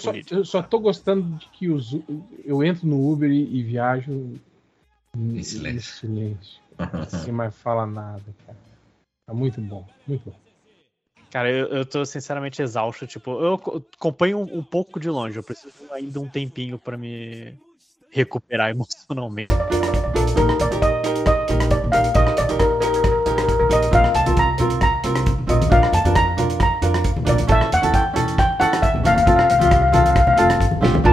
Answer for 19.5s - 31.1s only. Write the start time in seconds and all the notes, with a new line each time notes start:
Already playing: F2
19.51 D5
19.60 D5
19.68 D4 F4 A#4 D5
19.72 F2 D5, closed hi-hat
19.80 D5, cross-stick, closed hi-hat
19.88 D5
19.94 D5, kick, closed hi-hat
20.04 A#1 D5
20.14 A#1 D4 F4 A4 A#4, closed hi-hat
20.27 closed hi-hat
20.36 A#1 D#4 G4 A#4, kick, closed hi-hat
20.49 cross-stick
20.60 A#1 D5, closed hi-hat
20.71 A#1 D#4 G4 A#4, closed hi-hat
20.82 D#5, kick, closed hi-hat
21.03 D#4 G4 A#4, closed hi-hat
21.16 closed hi-hat
21.26 D#5, kick, cross-stick, closed hi-hat
21.48 A#1 D#4 G4 A#4, closed hi-hat
21.60 cross-stick, closed hi-hat
21.71 D5, kick, closed hi-hat
21.84 A#1
21.92 A#1 D#4 G4 A#4 F5, closed hi-hat
22.04 closed hi-hat
22.14 A#1 D#4 G4 A#4 D#5, kick, closed hi-hat
22.27 cross-stick
22.37 A#1 D5, closed hi-hat
22.49 A#1 D#4 G4 A#4, closed hi-hat
22.60 A#4, kick, cross-stick, closed hi-hat
22.81 D#4 G4 A#4, closed hi-hat
22.87 A#4
22.94 A#4, closed hi-hat
23.04 A#4, kick, cross-stick, closed hi-hat
23.12 A#4
23.19 A#4
23.26 A#1 D#4 G4 A#4, closed hi-hat
23.36 A#4, cross-stick, closed hi-hat
23.43 A#4
23.49 A#4, kick, closed hi-hat
23.60 A#1 A#4
23.69 A#1 D#4 G4 A#4 D#5, closed hi-hat
23.83 closed hi-hat
23.91 A#1 C4 F4 A#4 F5, kick, closed hi-hat
24.04 cross-stick
24.15 C2 A5, closed hi-hat
24.26 C2 C4 F4 A#4, closed hi-hat, high conga
24.37 A#5, kick, closed hi-hat
24.58 C4 F4 A#4, closed hi-hat, low conga
24.70 closed hi-hat
24.81 A#5, kick, cross-stick, closed hi-hat
25.04 C2 C4 F4 A#4, closed hi-hat
25.15 cross-stick, closed hi-hat
25.26 kick, closed hi-hat
25.38 A#1
25.47 A#1 C4 F4 A#4 D#5, closed hi-hat, low conga
25.62 closed hi-hat, high conga
25.70 A#1 D4 F4 A#4 F5, kick, closed hi-hat
25.83 cross-stick
25.92 F2 A5, closed hi-hat
26.04 F2 D4 F4 A#4, closed hi-hat, high conga
26.15 A#5, kick, cross-stick, closed hi-hat
26.37 D4 F4 A#4, closed hi-hat, low conga
26.50 closed hi-hat
26.60 A#5, kick, cross-stick, closed hi-hat
26.82 F2 D4 F4 A#4, closed hi-hat
26.94 cross-stick, closed hi-hat
27.04 kick, closed hi-hat
27.16 A#1, high conga
27.25 A#1 D4 F4 A#4, closed hi-hat, low conga
27.29 D5
27.38 closed hi-hat, high conga
27.47 A#1 C#4 E4 A4, kick, closed hi-hat
27.52 E5
27.61 cross-stick
27.72 E2 F#5, closed hi-hat
27.82 E2 C#4 E4 A4, closed hi-hat, high conga
27.94 G5, kick, closed hi-hat
28.13 C#4 E4 A4, closed hi-hat, low conga
28.28 closed hi-hat
28.38 G5, kick, cross-stick, closed hi-hat
28.59 E2 C#4 E4 A4 F#5, closed hi-hat
28.73 cross-stick, closed hi-hat
28.82 E5, kick, closed hi-hat
28.94 A#1, high conga
29.03 F#1 C#4 E4 A4 F5, closed hi-hat, low conga
29.15 F5, closed hi-hat, high conga
29.23 C4 F5
29.27 F1 F4 A4 F5, kick, closed hi-hat
29.36 F5, cross-stick
29.45 F5
29.50 C2 F5, closed hi-hat
29.59 C2 C4 F4 G4 F5, closed hi-hat, high conga
29.65 F5
29.71 F5, kick, cross-stick, closed hi-hat
29.82 F5
29.88 C4 F5
29.93 F4 A4 F5, closed hi-hat, high conga, low conga
30.04 F5, closed hi-hat
30.11 F5
30.16 F5, kick, cross-stick, closed hi-hat
30.27 F5, low conga
30.34 C4 F4 F5, closed hi-hat
30.38 F1 A4 F5
30.50 cross-stick, closed hi-hat
30.60 G1, kick, closed hi-hat
30.71 high conga
30.81 A1 C4 F4 G4, snare, low conga
30.94 floor tom, high conga
31.04 A#1 D4 F4 A#4 A5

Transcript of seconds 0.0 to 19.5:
só, política. eu só tô gostando de que os, eu entro no Uber e, e viajo em, silêncio. em silêncio. Sem mais falar nada, cara. Tá muito bom, muito bom. Cara, eu, eu tô sinceramente exausto. Tipo, eu co- acompanho um, um pouco de longe. Eu preciso ainda um tempinho pra me recuperar emocionalmente.